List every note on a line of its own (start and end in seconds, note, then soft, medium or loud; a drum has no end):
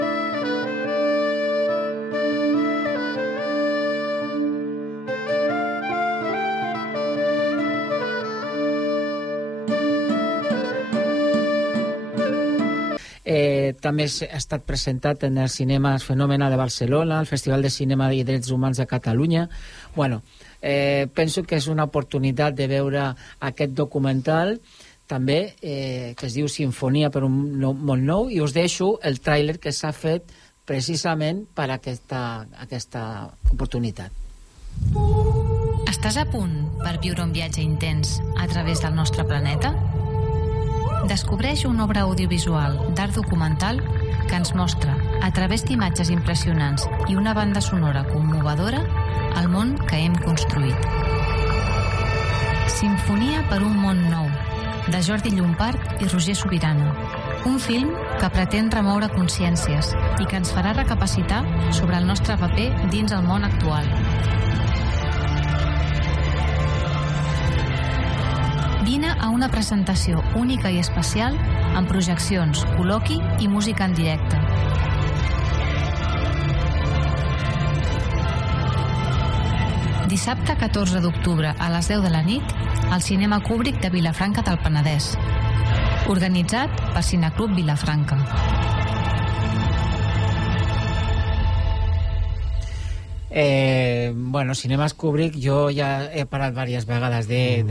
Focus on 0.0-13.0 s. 0.00 4.64 D3 medium
0.00 4.64 A3 medium
0.00 0.31 E4 medium
0.00 0.36 E5 medium
0.00 0.35 E5 loud
0.32 0.41 D4 medium
0.32 0.34 E4 medium
0.32 0.45 D5 medium
0.32 0.43 D5 medium
0.41 0.62 B3 medium
0.41 0.64 B4 medium
0.41 0.63 B4 medium
0.62 0.85 C4 medium
0.62 0.88 C5 medium
0.62 0.85 C5 medium
0.84 1.68 D4 medium
0.84 1.91 D5 loud
0.84 1.66 D5 medium
1.68 1.89 E4 medium
1.68 1.88 E5 medium
2.11 2.31 D4 medium
2.11 2.55 D5 medium
2.11 2.51 D5 medium
2.32 2.53 D4 medium
2.54 2.86 E4 medium
2.54 2.87 E5 medium
2.85 2.96 D4 medium
2.85 2.98 D5 medium
2.85 2.97 D5 medium
2.95 3.15 B3 medium
2.95 3.14 B4 medium
2.95 3.17 B4 medium
3.15 3.38 C4 medium
3.15 3.38 C5 medium
3.15 3.41 C5 medium
3.36 4.20 D4 medium
3.36 4.42 D5 medium
3.36 4.44 D5 medium
4.21 4.41 D4 medium
4.64 9.67 D3 medium
4.64 9.68 A3 medium
5.07 5.29 C4 medium
5.07 5.28 C5 medium
5.07 5.14 C5 medium
5.26 5.49 D4 medium
5.26 5.48 D5 medium
5.26 5.52 D5 medium
5.48 5.88 F4 medium
5.48 5.78 F5 medium
5.48 5.80 F5 medium
5.81 5.93 G5 medium
5.81 5.90 G5 medium
5.89 6.20 F4 medium
5.89 6.25 F5 medium
5.89 6.23 F5 loud
6.21 6.32 E4 medium
6.21 6.35 E5 medium
6.29 6.60 G4 medium
6.34 6.61 G5 loud
6.34 6.74 G5 loud
6.61 6.73 F4 medium
6.61 6.76 F5 medium
6.61 6.65 G5 medium
6.74 6.95 E4 medium
6.74 6.84 E5 medium
6.74 6.96 E5 medium
6.94 7.14 D4 medium
6.94 7.14 D5 medium
7.15 7.37 D4 medium
7.15 7.54 D5 loud
7.15 7.54 D5 medium
7.38 7.57 D4 medium
7.52 7.62 F5 medium
7.58 7.66 E4 medium
7.58 7.87 E5 medium
7.58 7.93 E5 medium
7.67 7.73 E4 medium
7.74 7.90 E4 medium
7.89 8.01 D4 medium
7.89 7.99 D5 medium
7.89 8.04 D5 medium
8.00 8.20 B3 medium
8.00 8.22 B4 medium
8.20 8.43 A3 medium
8.20 8.41 A4 medium
8.20 8.45 A4 medium
8.41 9.43 D4 medium
8.41 9.42 D5 medium
8.41 9.47 D5 medium
9.67 12.97 D3 medium
9.67 12.97 A3 medium
9.67 9.88 D4 medium
9.67 10.07 D5 medium
9.67 10.14 D5 loud
9.67 riq medium
9.90 10.08 D4 medium
10.09 10.40 E4 medium
10.09 10.39 E5 loud
10.09 10.42 E5 loud
10.09 riq medium
10.40 10.51 D4 medium
10.40 10.54 D5 medium
10.50 10.71 B3 medium
10.50 10.58 B4 medium
10.50 10.62 B4 medium
10.50 riq medium
10.57 10.66 C5 medium
10.64 10.68 B4 medium
10.64 10.74 B4 medium
10.71 10.93 C4 medium
10.71 10.92 C5 medium
10.71 10.81 C5 medium
10.93 11.73 D4 medium
10.93 11.94 D5 medium
10.93 11.94 D5 loud
10.93 riq medium
11.34 riq medium
11.74 11.94 E4 medium
11.74 riq medium
12.13 12.27 D4 medium
12.13 12.17 E4 medium
12.17 12.31 D5 medium
12.17 12.27 D5 loud
12.17 riq medium
12.26 12.59 D4 medium
12.26 12.34 C5 medium
12.32 12.62 D5 medium
12.32 12.58 D5 medium
12.59 12.97 E4 medium
12.59 12.92 E5 medium
12.59 12.94 E5 medium
12.59 riq medium
12.91 12.97 D5 medium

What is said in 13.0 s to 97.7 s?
Eh, també ha estat presentat en el cinema Fenòmena de Barcelona el Festival de Cinema i Drets Humans de Catalunya. Bueno, eh, penso que és una oportunitat de veure aquest documental també eh, que es diu Sinfonia per un no, món nou i us deixo el tràiler que s'ha fet precisament per aquesta, aquesta oportunitat Estàs a punt per viure un viatge intens a través del nostre planeta? Descobreix una obra audiovisual d'art documental que ens mostra, a través d'imatges impressionants i una banda sonora commovedora, el món que hem construït. Sinfonia per un món nou, de Jordi Llompart i Roger Sobirana. Un film que pretén remoure consciències i que ens farà recapacitar sobre el nostre paper dins el món actual. Vine a una presentació única i especial amb projeccions, col·loqui i música en directe. Dissabte 14 d'octubre a les 10 de la nit al Cinema Cúbric de Vilafranca del Penedès. Organitzat per Cineclub Vilafranca. Eh, bueno, Cinemes Kubrick, jo ja he parat diverses vegades de, mm.